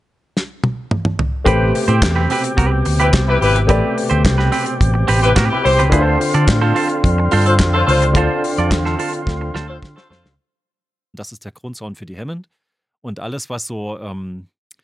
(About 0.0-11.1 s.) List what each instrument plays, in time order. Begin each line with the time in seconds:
0.37 snare
0.64 high tom
0.91 mid tom
1.05 mid tom
1.19 floor tom
1.44 fingered electric bass A1, tonewheel organ B2 C3 G4, grand piano A3 G4 B4 C5, clean electric guitar C4 G4 B4, kick, closed hi-hat
1.75 muted clean electric guitar stroke, open hi-hat
1.88 fingered electric bass A2, clean electric guitar C4 G4 C5, closed hi-hat
2.02 fingered electric bass E2, muted clean electric guitar stroke, kick, snare, clap, closed hi-hat
2.16 clean electric guitar C4 G4 B4
2.30 clean electric guitar C4 G4 B4, open hi-hat
2.44 muted clean electric guitar stroke, closed hi-hat
2.57 fingered electric bass C2, clean electric guitar C4 G4 B4, kick, closed hi-hat
2.72 muted clean electric guitar stroke
2.85 fingered electric bass D2, muted clean electric guitar stroke, open hi-hat
3.00 clean electric guitar C4 G4 B4, horn section E4 G4 B4, closed hi-hat
3.13 fingered electric bass C2, muted clean electric guitar stroke, kick, snare, clap, closed hi-hat
3.28 horn section E4 G4 B4, muted clean electric guitar stroke
3.41 fingered electric bass G#1, horn section E4 G4 B4, open hi-hat
3.56 muted clean electric guitar stroke, closed hi-hat
3.67 fingered electric bass A1, grand piano A3 G4 B4 D5, clean electric guitar C4 G4 B4, kick, closed hi-hat
3.96 muted clean electric guitar stroke, open hi-hat
4.10 fingered electric bass D2, clean electric guitar C4 G4 C5, closed hi-hat
4.24 fingered electric bass C2, muted clean electric guitar stroke, kick, snare, clap, closed hi-hat
4.38 clean electric guitar C4 G4 B4, snare
4.52 clean electric guitar C4 G4 B4, open hi-hat
4.66 muted clean electric guitar stroke, closed hi-hat
4.81 fingered electric bass A1, kick, closed hi-hat
4.94 muted clean electric guitar stroke
5.08 fingered electric bass A1, clean electric guitar C4 G4 B4, open hi-hat
5.21 horn section E4 G4 B4, muted clean electric guitar stroke, closed hi-hat
5.35 fingered electric bass A2, clean electric guitar C4 G4 B4, kick, snare, clap, closed hi-hat
5.50 horn section E4 G4 B4, muted clean electric guitar stroke
5.64 fingered electric bass C2, horn section E4 G4 C5, muted clean electric guitar stroke, open hi-hat
5.79 fingered electric bass C#2, clean electric guitar C4 G4 B4, closed hi-hat
5.90 fingered electric bass D2, grand piano D3 D4 F4 B4, tonewheel organ D3 C4 F4, clean electric guitar E4 G#4 B4, kick, closed hi-hat
5.99 clean electric guitar F4 A4, grand piano C5
6.04 clean electric guitar C5
6.20 muted clean electric guitar stroke, open hi-hat
6.34 fingered electric bass D3, clean electric guitar F4 A4 D5, closed hi-hat
6.47 fingered electric bass A2, muted clean electric guitar stroke, kick, snare, clap, closed hi-hat
6.61 clean electric guitar F4 A4 C5
6.75 clean electric guitar F4 A4 C5, open hi-hat
6.89 muted clean electric guitar stroke, closed hi-hat
7.04 fingered electric bass F2, kick, closed hi-hat
7.18 muted clean electric guitar stroke
7.31 fingered electric bass G2, clean electric guitar F4 A4 C5, open hi-hat
7.46 horn section F4 A4 C5, muted clean electric guitar stroke, closed hi-hat
7.59 fingered electric bass F2, muted clean electric guitar stroke, kick, snare, clap, closed hi-hat
7.73 horn section F4 A4 C5, muted clean electric guitar stroke
7.87 fingered electric bass C#2, horn section F4 A4 C5, open hi-hat
8.02 muted clean electric guitar stroke, closed hi-hat
8.13 fingered electric bass D2, grand piano D3 D4 F4 C5, clean electric guitar F4 A4, kick, closed hi-hat
8.18 clean electric guitar C5
8.44 muted clean electric guitar stroke, open hi-hat
8.57 fingered electric bass F2, clean electric guitar F4 A4 D5, closed hi-hat
8.71 fingered electric bass E2, muted clean electric guitar stroke, kick, snare, clap, closed hi-hat
8.85 clean electric guitar F4 A4 C5, snare
8.99 clean electric guitar F4 A4 C5, open hi-hat
9.13 muted clean electric guitar stroke, closed hi-hat
9.27 fingered electric bass D2, kick, snare
9.41 muted clean electric guitar stroke
9.55 fingered electric bass D2, clean electric guitar F4 A4 C5, snare
9.68 horn section F4 A4 C5, muted clean electric guitar stroke
9.83 fingered electric bass D3, muted clean electric guitar stroke, kick, snare
9.96 horn section F4 A4 C5, muted clean electric guitar stroke, snare
10.10 fingered electric bass F2, horn section F4 A4 C5, snare
10.23 fingered electric bass C#2, muted clean electric guitar stroke, snare